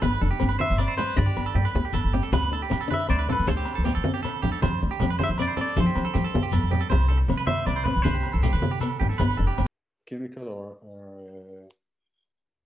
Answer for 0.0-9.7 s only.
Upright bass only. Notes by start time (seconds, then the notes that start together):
0.02 G1
0.21 F1
0.42 G1
0.70 G1
1.18 G2
1.37 G1
1.55 G2
1.75 D2
1.94 G1
2.04 G1
2.32 D2
2.71 D3
3.10 D2
3.39 D2
3.49 D2
3.78 D2
3.97 D3
4.44 E2
4.63 F2
4.83 D2
5.02 F2
5.29 F2
5.78 F3
5.96 F2
6.15 F3
6.34 C2
6.53 F2
6.63 F2
6.92 C2
7.30 C3
7.67 C2
7.96 C2
8.06 C2
8.34 C2
8.54 C3
9.01 G#1
9.20 G1
9.39 F1
9.59 G1